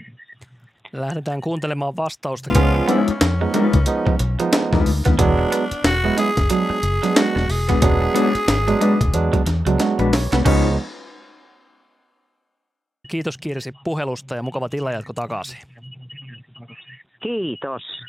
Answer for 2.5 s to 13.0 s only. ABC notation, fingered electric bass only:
X:1
M:4/4
L:1/16
Q:"Swing 16ths" 1/4=91
K:Dbmix
V:1 name="Fingered electric bass" clef=bass
D,,2 z2 F,,2 z D,, z2 C,, z2 _F,, =D,, E,, | =E,,,2 z2 E,,,2 z ^F,,, z2 F,,, z2 E,,, E,,, _E,,, | =E,,,2 z2 ^G,,,2 z E,,, =E,, z E,, D,, z B,,, =B,,, =C,, | D,,2 z12 z2 |]